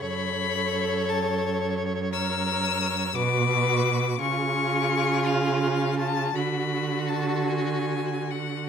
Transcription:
X:1
M:6/8
L:1/8
Q:3/8=57
K:F#m
V:1 name="Violin"
b3 a2 z | e'3 d'3 | c'3 ^e2 a | b2 a g2 f |]
V:2 name="Violin"
c6- | c3 B3 | G6 | F6 |]
V:3 name="Viola"
A6 | ^A3 F3 | ^E6 | F6 |]
V:4 name="Cello" clef=bass
F,,6- | F,,3 B,,3 | C,6 | D,6 |]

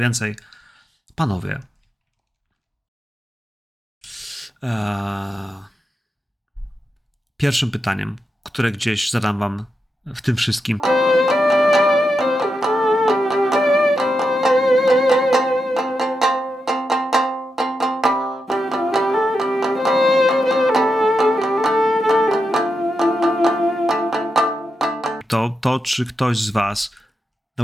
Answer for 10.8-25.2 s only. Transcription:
X:1
M:4/4
L:1/16
Q:1/4=67
K:none
V:1 name="Horsehead fiddle"
c2 d4 c G A2 G2 d2 c2- | c8- c2 z6 | z2 G F G A G2 c3 c A3 G | A2 A G F8- F2 z2 |]
V:2 name="Shamisen" clef=bass
[C,G,]2 [C,G,] [C,G,] [C,G,]2 [C,G,] [C,G,] [C,G,]2 [C,G,] [C,G,] [C,G,]2 [C,G,] [C,G,] | [F,C]2 [F,C] [F,C] [F,C]2 [F,C] [F,C] [F,C]2 [F,C] [F,C] [F,C]2 [F,C] [F,C] | [C,G,]2 [C,G,] [C,G,] [C,G,]2 [C,G,] [C,G,] [C,G,]2 [C,G,] [C,G,] [C,G,]2 [C,G,] [C,G,] | [D,A,]2 [D,A,] [D,A,] [D,A,]2 [D,A,] [D,A,] [D,A,]2 [D,A,] [D,A,] [D,A,]2 [D,A,] [D,A,] |]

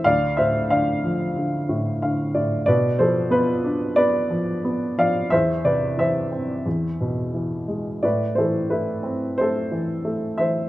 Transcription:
X:1
M:4/4
L:1/8
Q:1/4=90
K:Am
V:1 name="Upright piano"
[df] [ce] [df]4- [df] z | [Bd] [Ac] [FB]2 [Bd]3 [df] | [ce] [Bd] [ce]4- [ce] z | [Bd] [Ac] [EB]2 [Ac]3 [ce] |]
V:2 name="Upright piano" clef=bass
D,, A,, D, F, D, A,, [D,f] [A,,d] | B,, F, B, D B, F, B, F, | E,, C, E, C E,, B,, E, ^G, | A,, E, A, C A, E, A, E, |]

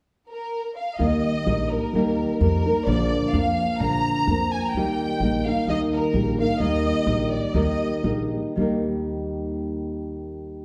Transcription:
X:1
M:2/4
L:1/16
Q:"Swing" 1/4=127
K:Eb
V:1 name="Violin section"
z2 B4 f2 | e6 B2- | B4 B4 | d4 f4 |
b6 a b | g6 f2 | e2 B4 f2 | e6 d2 |
e4 z4 | z8 | z8 |]
V:2 name="Nylon-string guitar"
z8 | [E,G,B,EB]4 [G,B,EB]4 | [E,G,B,EB]4 [G,B,EB]2 [B,EB]2 | [B,,D,F,B,DB]4 [F,B,DB]4 |
[B,,D,F,B,DB]4 [F,B,DB]4 | [E,G,B,EB]4 [G,B,EB]2 [B,EB]2 | [E,G,B,EB]4 [G,B,EB]2 [B,EB]2 | [E,G,B,EB]4 [G,B,EB]4 |
[E,G,B,EB]4 [G,B,EB]4 | [E,G,B,EB]8- | [E,G,B,EB]8 |]
V:3 name="Upright bass" clef=bass
z8 | E,,4 B,,,4 | E,,4 F,,4 | B,,,4 F,,4 |
B,,,4 F,,4 | E,,4 B,,,4 | E,,4 B,,,4 | E,,4 B,,,4 |
E,,4 B,,,4 | E,,8- | E,,8 |]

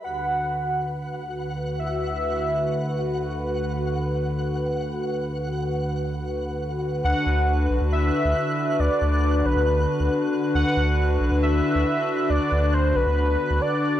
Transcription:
X:1
M:4/4
L:1/16
Q:1/4=137
K:Dmix
V:1 name="Synth texture"
f16- | f16- | f16- | f16 |
f'16- | f'16- | f'16- | f'16 |]
V:2 name="Soft synth lead"
f12 z4 | e12- e2 z2 | z16 | z16 |
f6 z2 e8 | d6 B8 z2 | f6 z2 e8 | d4 c2 B6 d4 |]
V:3 name="Analog synth pad"
[D,,D,FB]16- | [D,,D,FB]16- | [D,,D,FB]16- | [D,,D,FB]16 |
[D,DFB]16- | [D,DFB]16- | [D,DFB]16- | [D,DFB]16 |]
V:4 name="Analog synth bass" clef=bass
z16 | z16 | z16 | z16 |
D,, z D,,4 B,,, D,,3 z D,, z4 | D,, z D,,4 B,,, D,,3 z D,, z4 | D,, z D,,4 B,,, D,,3 z D,, z4 | D,, z D,,4 B,,, D,,3 z D,, z4 |]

